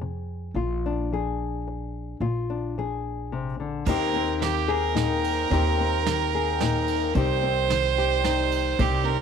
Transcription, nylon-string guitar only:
Already playing: G#3 C4 G#4
0.01 C3
0.55 A#2 F4
0.86 D4
1.13 F3 G#4
1.68 F2
2.21 A#2 F4
2.50 D4
2.78 F3 G#4
3.32 C3
3.60 D3
3.87 D#2 C4 D#4 G4
4.16 C4
4.41 D#3
4.68 G#4
4.95 A#2 D#4
5.51 D#2 C4 D#4 G4
5.80 C4
6.08 D#3
6.35 G#4
6.62 A#2 D#4
7.15 C3 C4 D#4 G4
7.43 C4
7.72 D#3
7.98 G4
8.24 G2 D#4
8.79 C3 C4 D#4 G4
9.07 C4

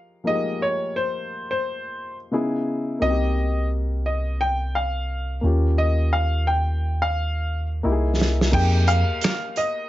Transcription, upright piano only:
Already playing: F3 A#3 D#4 G4 G#4
0.24 F3 A#3 D#4 G4
0.28 G#4
0.35 A#4
2.31 C#3 B3 D#4 E4 G#4
2.99 A#3 C4 D#4
3.04 F#4
3.10 G4
5.41 A#3 C#4 F4
5.46 G4
7.83 A#3 D#4 E4 G4
7.92 G#4
8.51 A#3 D#4 G4
8.56 G#4

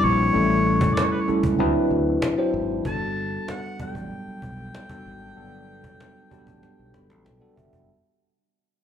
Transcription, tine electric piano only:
Already playing: G3 C4 D4 E4 G4 B4
0.33 G3 A3 C#4 E4 A4
1.28 G3 A3 C#4 E4 A4
1.59 F#3 C4 D4 E4 B4
2.38 F#3 C4 D4 E4 C5
2.84 G3 B3 D4 F#4 A4
3.80 F#3 G3 B3 D4 G4
3.87 A4
4.90 G3 B3 D4 F#4 A4
5.36 F#3 G3 B3 D4 A4
6.31 F#3 G3 B3 D4 G4
6.38 A4
6.94 B5
7.10 A5
7.25 G5
7.40 G3 B3 D4 F#4 A4 F#5
7.56 E5

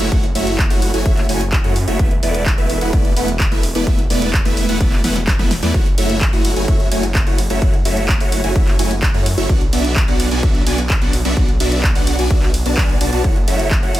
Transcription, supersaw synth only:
0.00 A3 E4 F#4 C#5 E5
0.12 A3 E4 F#4 C#5 F#5
0.35 A3 E4 F#4 C#5 E5
0.70 A3 E4 F#4 C#5 F#5
0.94 A3 E4 F#4 C#5 G#5
1.05 A3 E4 F#4 C#5 E5
1.29 A3 E4 F#4 C#5 G#5
1.64 A3 E4 F#4 C#5 F#5
1.88 A3 E4 F#4 C#5 E5
1.99 A3 B3 E4 B4 E5
2.23 A3 B3 E4 B4 D5
2.58 A3 B3 E4 B4 E5
2.81 A3 B3 E4 B4 F#5
2.93 A3 B3 E4 D5
3.16 A3 B3 E4 B4 F#5
3.52 A3 B3 E4 B4 E5
3.75 A3 B3 E4 B4 D5
3.87 A3 B3 E4 B4 E5
4.10 A3 B3 E4 B4 D5
4.45 A3 B3 E4 B4 E5
4.69 A3 B3 E4 B4 F#5
4.81 A3 B3 E4 B4 D5
5.04 A3 B3 E4 B4 F#5
5.39 A3 B3 E4 B4 E5
5.63 A3 B3 E4 B4 D5
5.74 A3 E4 F#4 F#5
5.98 A3 E4 F#4 C#5 E5
6.33 A3 E4 F#4 C#5 F#5
6.56 A3 E4 F#4 C#5 G#5
6.68 A3 E4 F#4 C#5 E5
6.91 A3 E4 F#4 C#5 G#5
7.27 A3 E4 F#4 C#5 F#5
7.50 A3 E4 F#4 C#5 E5
7.62 A3 F#4 F#5
7.85 A3 E4 F#4 C#5 E5
8.21 A3 E4 F#4 C#5 F#5
8.44 A3 E4 F#4 C#5 G#5
8.56 A3 E4 F#4 C#5 E5
8.79 A3 E4 F#4 C#5 G#5
9.14 A3 E4 F#4 C#5 F#5
9.38 A3 E4 F#4 C#5 E5
9.49 B3 D4 F#4 D5 F#5
9.73 B3 D4 F#4 D5 E5
10.08 B3 D4 F#4 D5 F#5
10.31 B3 D4 F#4 D5 G#5
10.43 B3 D4 F#4 E5
10.67 B3 D4 F#4 D5 G#5
11.02 B3 D4 F#4 D5 F#5
11.25 B3 D4 F#4 D5 E5
11.37 B3 D4 F#4 D5
11.60 B3 D4 F#4 D5 E5
11.96 B3 D4 F#4 D5 F#5
12.19 B3 D4 F#4 D5 G#5
12.30 B3 D4 F#4 D5 E5
12.66 B3 D4 F#4 D5 A5
12.78 B3 D4 D5 G#5
13.01 B3 D4 F#4 D5 A5
13.13 B3 D4 F#4 D5 A5
13.24 A3 E4 F#4 C#5 F#5
13.48 A3 E4 F#4 C#5 E5
13.83 A3 E4 F#4 C#5 F#5

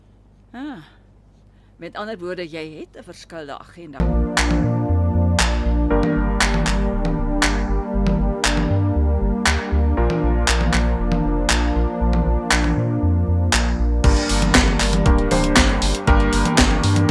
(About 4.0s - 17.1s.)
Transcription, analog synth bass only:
4.13 A#1
4.38 A#1
4.63 A#2
4.89 F2
5.14 F2
5.40 A#1
5.65 A#1
5.90 G1
6.16 G1
6.41 G1
6.66 G1
6.92 D1
7.17 D1
7.43 G1
7.68 G1
7.94 G1
8.19 G1
8.45 G1
8.70 G2
8.96 D2
9.21 G1
9.46 D2
9.72 D2
9.97 A#1
10.23 A#1
10.48 A#1
10.73 A#1
10.99 F1
11.24 F1
11.50 A#1
11.75 A#1
12.00 A#1
12.26 A#1
12.52 A#1
12.77 A#2
13.02 F2
13.28 F2
13.53 A#1
13.79 A#1
14.04 G1
14.30 G1
14.55 G1
14.80 G1
15.06 D1
15.31 D1
15.57 G1
15.82 G1
16.08 G1
16.33 G1
16.58 G1
16.84 G2

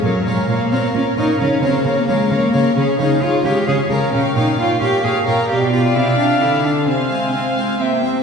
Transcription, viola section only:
0.03 A#4
0.26 A#4
0.49 A#4
0.71 A#4
0.94 A#4
1.17 A#4
1.40 A#4
1.63 A#4
1.85 A#4
2.08 A#4
2.31 A#4
2.53 A#4
2.76 G#4
2.99 G#4
3.22 G#4
3.45 G#4
3.68 G#4
3.90 G#4
4.13 C#5
4.36 C#5
4.58 C#5
4.81 C#5
5.04 C#5
5.27 C#5
5.49 D5
6.87 C5
7.80 C5

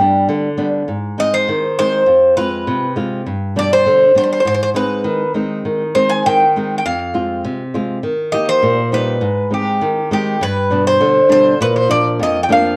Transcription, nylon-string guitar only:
Already playing: G2
0.00 G3 B3 D4
0.29 D3
0.58 G3 B3 D4
0.88 G#2
1.18 G#3 C4 D#4
1.48 D#3
1.79 G#3 C4 D#4
2.06 F2
2.36 G#3 C4 F4
2.67 C3
2.96 G#3 C4 F4
3.26 G2
3.56 B2 G3 D4
3.86 D3
4.15 G3 B3 D4
4.45 G#2
4.74 G#3 C4 D#4
5.04 D#3
5.34 G#3 C4 D#4
5.65 D#3
5.95 G#3 C4 D#4
6.27 D#3
6.56 G#3 C4 D#4
6.86 F2
7.14 G#3 C4 F4
7.45 C3
7.74 G#3 C4 F4
8.03 D#3
8.33 A#3 D#4 G4
8.63 A#2
8.92 G3 D#4 G4
9.21 G#2
9.51 G#3 C4 D#4
9.81 D#3
10.11 G#3 C4 D#4
10.41 G2
10.70 B2 G3 D4
11.00 D3
11.29 B2 G3 D4
11.61 A#2
11.89 F3 A#3 D4
12.20 F2
12.49 F3 A#3 D4

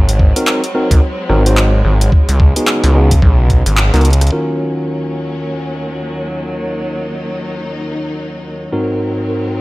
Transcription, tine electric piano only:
0.36 C4 D#4 F#4 A#4
0.75 C4 D#4 F#4 A#4
1.29 C4 D#4 F#4 A#4
1.46 C4 D#4 F#4 C5
2.56 B3 D#4 F#4 G#4
2.95 B3 D#4 F#4 G#4
3.94 B3 D#4 F#4 A#4
4.32 D#3 C#4 F4 F#4 A#4
8.73 G#2 C4 D#4 F#4 A#4

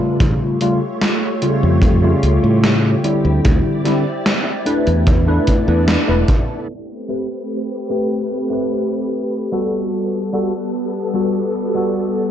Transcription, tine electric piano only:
Already playing: C#3 G3 A3 F4
0.60 C#3 G3 A3 F4
1.41 C#3 G3 A3 F4
2.02 C#3 G3 A3 F4
3.03 D3 G3 C4 E4
3.84 D3 G3 C4 E4
4.65 A3 D4 E4 B4
5.27 A3 D4 E4 B4
5.67 A3 D4 E4 B4
6.07 A3 D4 E4 B4
7.08 A3 C4 G4 B4
7.90 A3 C4 G4 B4
8.50 A3 C4 G4 B4
9.52 G3 B3 F#4 A4
10.33 G3 B3 F#4 A4
11.14 G3 B3 F#4 A4
11.74 G3 B3 F#4 A4

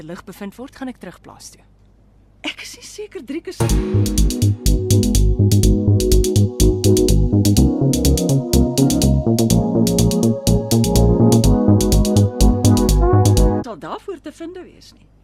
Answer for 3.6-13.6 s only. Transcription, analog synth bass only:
3.70 G#1
3.94 G#2
4.06 G#1
4.18 G#1
4.42 G#2
4.66 G#1
4.79 G#2
4.90 G#2
5.03 G#1
5.15 G#1
5.39 G#2
5.52 G#2
5.63 G#1
5.76 G#2
5.87 G#2
6.00 G#1
6.11 G#1
6.36 G#2
6.60 G#1
6.73 G#2
6.85 G#2
6.97 G#1
7.09 G#1
7.33 G#2
7.45 G#2
7.57 C#2
7.81 C#3
7.94 C#2
8.05 C#2
8.29 C#3
8.53 C#2
8.67 C#3
8.78 C#3
8.91 C#2
9.02 C#2
9.26 A#2
9.39 A#2
9.51 A#1
9.64 A#2
9.75 A#2
9.87 A#1
9.99 A#1
10.23 A#2
10.47 A#1
10.60 A#2
10.72 A#2
10.84 A#1
10.95 A#1
11.20 A#2
11.32 A#2
11.44 G#1
11.68 G#2
11.80 G#1
11.92 G#1
12.16 G#2
12.40 G#1
12.53 G#2
12.64 G#2
12.77 G#1
12.89 G#1
13.13 G#2
13.25 G#2
13.37 G#1
13.50 G#2

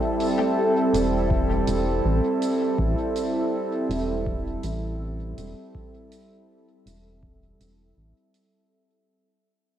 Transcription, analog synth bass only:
0.94 E1
1.67 E1
2.04 A1
2.78 A1
3.90 E1
4.64 A1
5.38 E1
6.86 E1
7.60 E1
7.97 A1

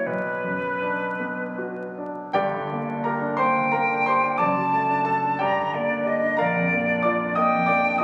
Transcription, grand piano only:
0.06 B1
0.44 F#2
0.82 D4
1.20 B3
1.58 F#4
1.98 D4
2.33 G1 G2 G4 D5 G5
2.54 D3
2.71 A#3
2.89 D4
3.04 G4 A#4 A#5
3.22 D4
3.37 A#3 C5 C6
3.56 D3
3.71 A#3 A#4 A#5
3.91 D4
4.06 G4 C5 C6
4.24 D4
4.38 F#1 F#2 D5 A5 D6
4.58 F#3
4.73 A3
4.90 D4
5.05 A4 A5
5.24 D4
5.39 G2 G4 D5 G5
5.57 D3
5.75 A#3
5.89 D4
6.06 G4
6.23 D4
6.37 A#1 A#4 F5 A#5
6.55 F2
6.73 A#3
6.88 D4
7.03 F4 D5 D6
7.21 D4
7.35 A#3 D#5 D#6
7.52 F2
7.66 A#3 D5 D6
7.85 D4
7.98 D#5 D#6

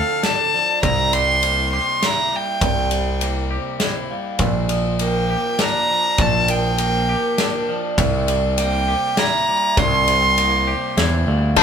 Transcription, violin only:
Already playing: F5
0.24 A5
0.83 A#5
1.13 C6
1.73 C6
2.05 A#5
2.35 G5
5.02 G5
5.61 A#5
6.21 A5
6.50 G5
8.59 G5
9.19 A#5
9.78 C6
11.58 A5

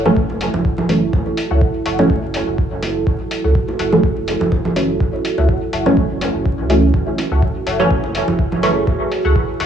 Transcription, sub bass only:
Already playing: F#1
0.30 F#1
0.54 F#1
0.78 F#1
1.13 F#1
1.51 C#2
1.86 F#1
2.23 F#1
2.47 F#1
2.72 F#1
3.07 F#1
3.44 C#2
3.79 F#1
4.17 F#1
4.41 F#1
4.65 F#1
5.00 F#1
5.38 C#2
5.73 F#1
6.10 F#1
6.35 F#1
6.59 C#2
6.94 F#1
7.31 C#2
7.66 F#1
8.04 F#1
8.28 F#1
8.52 F#1
8.87 F#1
9.25 C#2
9.60 F#1

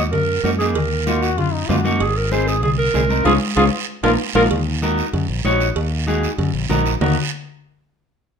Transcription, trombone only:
1.06 F4
1.23 F#4
1.38 F4
1.53 D#4
1.69 F#4
3.24 F4
3.56 F4
4.03 F4
4.35 F4
7.01 F#4

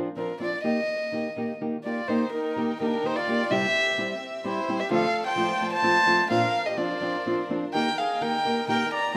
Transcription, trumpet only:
1.84 F4
2.09 D#4
2.34 D#4
2.81 D4
3.05 D#4
3.17 F4
3.53 G4
4.44 E4
4.80 G4
4.92 A4
5.26 C5
5.72 C5
6.32 A#4
6.66 G4
6.78 F4
7.73 A#4
7.99 G#4
8.22 A#4
8.68 A#4
8.92 D5

